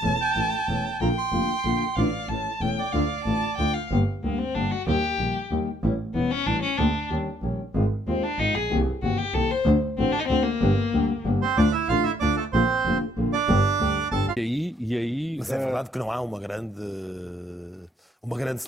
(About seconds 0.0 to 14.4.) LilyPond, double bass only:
\new Staff \with { instrumentName = "Double bass" } { \clef bass \time 3/4 \key d \minor \tempo 4 = 188 e,,8 r8 a,,8 r8 e,,8 r8 | bes,,8 r8 f,,8 r8 bes,,8 r8 | a,,8 r8 a,,8 r8 e,,8 r8 | d,8 r8 a,,8 r8 d,8 r8 |
\key g \minor g,,8 r8 d,8 r8 g,,8 r8 | ees,8 r8 bes,,8 r8 ees,8 r8 | a,,8 r8 e,,8 r8 a,,8 r8 | d,8 r8 ees,8 r8 bes,,8 r8 |
aes,,8 r8 ees,8 r8 aes,,8 bes,,8 | c,8 r8 g,,8 r8 c,8 r8 | d,8 r8 a,,8 r8 d,8 r8 | g,,8 r8 d,8 r8 g,,8 r8 |
\key d \minor d,8 r8 a,,8 r8 d,8 r8 | bes,,8 r8 f,,8 r8 bes,,8 r8 | g,,8 r8 d,8 r8 g,,8 g,,8 | }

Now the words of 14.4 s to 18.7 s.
E aí. E aí Mas é verdade que não há uma grande. Uma grande.